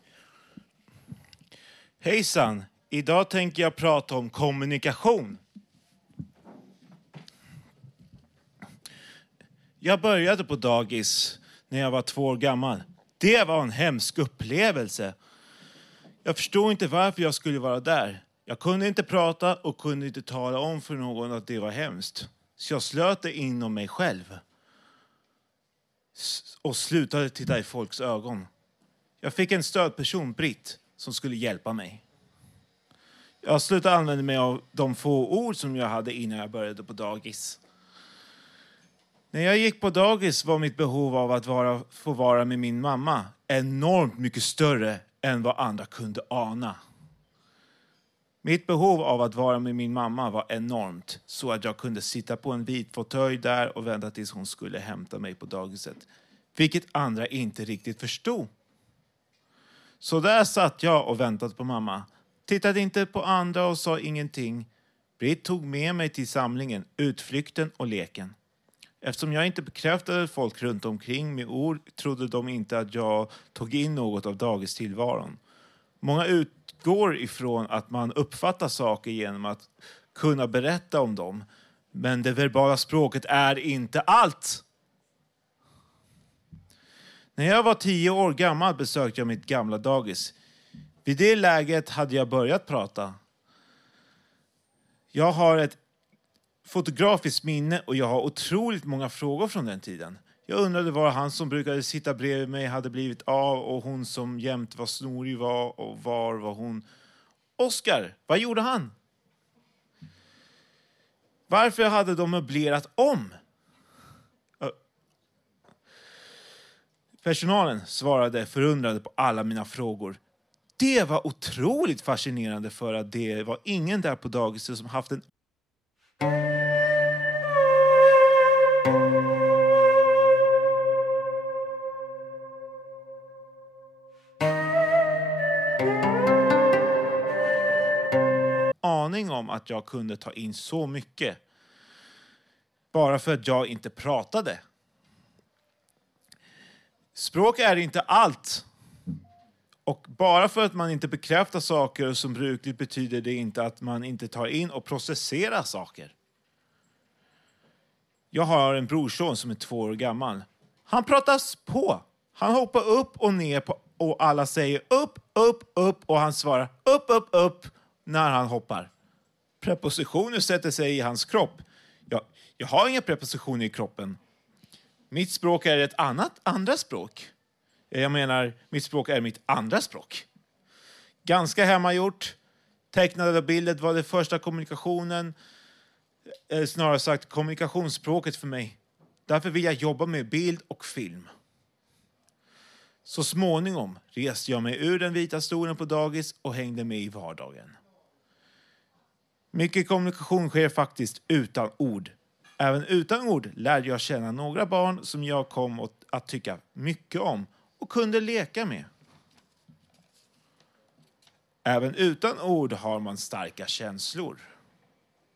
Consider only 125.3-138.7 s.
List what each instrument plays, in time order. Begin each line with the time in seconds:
126.21 koto D3, shakuhachi D5
127.43 shakuhachi C#5
127.62 shakuhachi C5
128.85 koto C3, shakuhachi C5
134.41 koto D#3, shakuhachi D#5
135.38 shakuhachi D5
135.79 koto C3, shakuhachi G#4
136.03 koto G3
136.27 koto C4, shakuhachi C5
136.50 koto D4
136.73 koto G4
137.26 shakuhachi D5
138.12 koto C3, shakuhachi C5